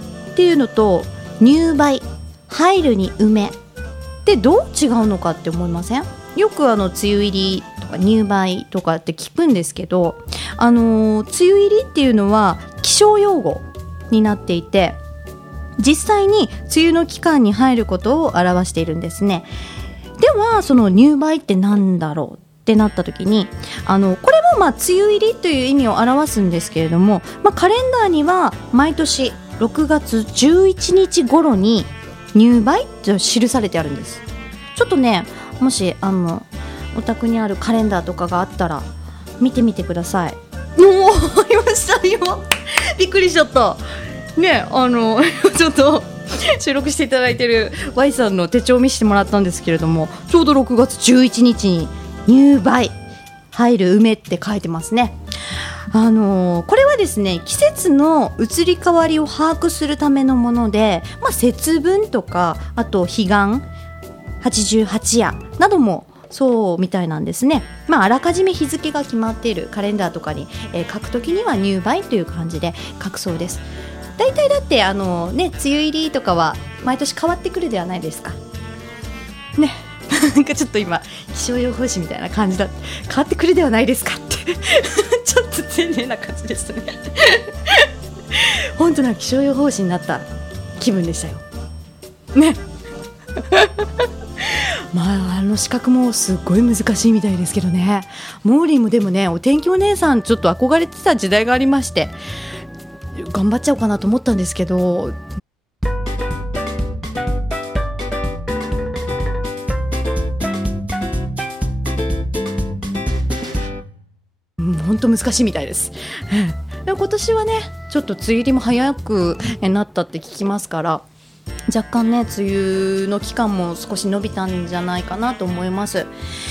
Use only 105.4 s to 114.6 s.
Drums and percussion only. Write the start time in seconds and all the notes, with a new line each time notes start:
105.83 kick, closed hi-hat
106.06 cross-stick, closed hi-hat
106.19 closed hi-hat
106.31 kick, closed hi-hat
106.55 closed hi-hat
106.67 cross-stick, closed hi-hat
106.79 kick, closed hi-hat
107.03 cross-stick, closed hi-hat
107.15 closed hi-hat
107.27 kick, closed hi-hat
107.51 closed hi-hat
107.63 closed hi-hat
107.75 kick, closed hi-hat
107.99 cross-stick, closed hi-hat
108.12 closed hi-hat
108.24 kick, closed hi-hat
108.48 closed hi-hat
108.61 cross-stick, closed hi-hat
108.72 kick, closed hi-hat
108.96 cross-stick, closed hi-hat
109.09 closed hi-hat
109.20 kick, closed hi-hat
109.45 closed hi-hat
109.57 closed hi-hat
109.68 kick, closed hi-hat, shaker
109.92 cross-stick, closed hi-hat, shaker
110.05 closed hi-hat
110.16 kick, closed hi-hat, shaker
110.41 closed hi-hat, shaker
110.54 cross-stick, closed hi-hat
110.65 kick, closed hi-hat, shaker
110.89 cross-stick, closed hi-hat, shaker
111.02 closed hi-hat
111.13 kick, closed hi-hat, shaker
111.37 closed hi-hat, shaker
111.50 closed hi-hat, shaker
111.61 kick, closed hi-hat, shaker
111.86 cross-stick, closed hi-hat, shaker
111.98 closed hi-hat, shaker
112.10 kick, closed hi-hat, shaker
112.34 closed hi-hat, shaker
112.46 cross-stick, closed hi-hat, shaker
112.58 kick, closed hi-hat, shaker
112.83 cross-stick, closed hi-hat, shaker
112.95 closed hi-hat, shaker
113.06 kick, snare, shaker
113.30 snare, shaker
113.42 snare, shaker
113.54 kick, crash, shaker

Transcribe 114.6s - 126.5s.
本当難しいみたいです。で今年はねちょっと梅雨入りも早くなったって聞きますから若干ね梅雨の期間も少し伸びたんじゃないかなと思います、